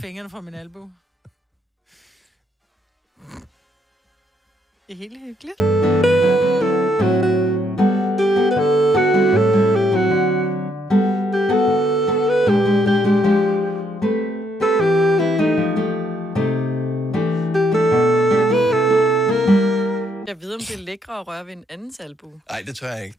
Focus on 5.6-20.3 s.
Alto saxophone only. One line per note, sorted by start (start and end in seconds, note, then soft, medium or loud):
5.60 6.02 A4 medium
6.03 6.63 B4 loud
6.62 7.04 A4 medium
7.02 7.21 F#4 medium
7.23 7.57 F#4 medium
8.19 8.48 G4 medium
8.51 8.60 B4 medium
8.59 8.99 A4 loud
8.97 9.38 F#4 medium
9.37 9.77 A4 loud
9.75 9.97 G4 medium
9.95 10.52 F#4 medium
11.33 11.55 G4 medium
11.53 12.31 A4 medium
12.29 12.51 B4 medium
12.49 12.86 G4 medium
12.87 13.04 G4 medium
13.06 13.79 G4 medium
14.62 14.82 A4 medium
14.81 15.21 G4 loud
15.19 15.41 E4 medium
15.39 15.78 D#4 medium
17.54 17.72 G4 medium
17.74 18.54 A4 medium
18.53 18.74 B4 medium
18.72 19.32 A4 medium
19.31 20.07 A#4 medium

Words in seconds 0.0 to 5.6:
fingrene fra min albu. Det er helt hyggeligt.